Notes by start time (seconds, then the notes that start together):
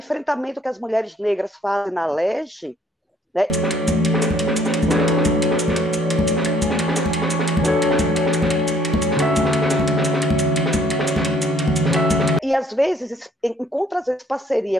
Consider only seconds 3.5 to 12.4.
Already playing: E3 A3 D4 F#4 A4 C#5
3.53 closed hi-hat, ride, cabasa
3.63 snare
3.70 closed hi-hat, ride
3.88 closed hi-hat, ride, high conga, cabasa
4.05 closed hi-hat, ride
4.14 snare
4.22 snare, closed hi-hat, ride, cabasa
4.31 high conga
4.39 closed hi-hat, ride
4.47 snare
4.56 closed hi-hat, ride, cabasa
4.65 snare, cabasa
4.73 closed hi-hat, ride
4.83 high conga, cabasa
4.88 E3 D4 F#4, snare, closed hi-hat, ride, cabasa
4.92 A4 C#5
4.99 snare, ride
5.08 closed hi-hat, ride
5.17 snare
5.25 closed hi-hat, ride, high conga, cabasa
5.42 closed hi-hat, ride
5.51 snare
5.59 G#5, closed hi-hat, ride, cabasa
5.68 snare, high conga
5.76 closed hi-hat, ride
5.85 ride
5.93 closed hi-hat, ride, cabasa
6.10 closed hi-hat, ride
6.19 high conga
6.27 closed hi-hat, ride, cabasa
6.37 snare
6.45 closed hi-hat, ride
6.62 closed hi-hat, ride, high conga, cabasa
6.70 snare
6.79 closed hi-hat, ride
6.88 snare
6.96 snare, closed hi-hat, ride, cabasa
7.06 high conga
7.13 closed hi-hat, ride
7.22 snare
7.30 closed hi-hat, ride, cabasa
7.39 snare
7.48 closed hi-hat, ride
7.57 high conga
7.62 E3 D4 F#4, closed hi-hat, ride, cabasa
7.66 A4 C#5
7.82 closed hi-hat, ride
7.91 snare
7.99 closed hi-hat, ride, high conga, cabasa
8.16 closed hi-hat, ride
8.26 snare
8.33 closed hi-hat, ride, cabasa
8.42 snare, high conga
8.50 closed hi-hat, ride
8.59 ride
8.68 closed hi-hat, ride, cabasa
8.85 closed hi-hat, ride
8.94 high conga
9.02 closed hi-hat, ride, cabasa
9.11 snare
9.16 D3 E3 C#4 F#4, closed hi-hat, ride
9.22 E5
9.36 closed hi-hat, ride, high conga, cabasa
9.45 snare
9.53 closed hi-hat, ride
9.62 snare
9.70 snare, closed hi-hat, ride, cabasa
9.79 high conga
9.88 closed hi-hat, ride
9.97 snare
10.05 closed hi-hat, ride, cabasa
10.13 snare
10.22 closed hi-hat, ride
10.30 high conga
10.39 closed hi-hat, ride, cabasa
10.56 closed hi-hat, ride
10.66 snare
10.73 closed hi-hat, ride, high conga, cabasa
10.90 closed hi-hat, ride
10.99 snare
11.07 closed hi-hat, ride, cabasa
11.16 snare, high conga
11.25 closed hi-hat, ride
11.33 ride
11.42 closed hi-hat, ride, cabasa
11.59 closed hi-hat, ride
11.68 high conga
11.76 closed hi-hat, ride, cabasa
11.85 snare
11.90 D3 C#4 F#4, closed hi-hat, ride
11.96 E5
12.10 closed hi-hat, ride, high conga, cabasa
12.20 snare
12.27 closed hi-hat, ride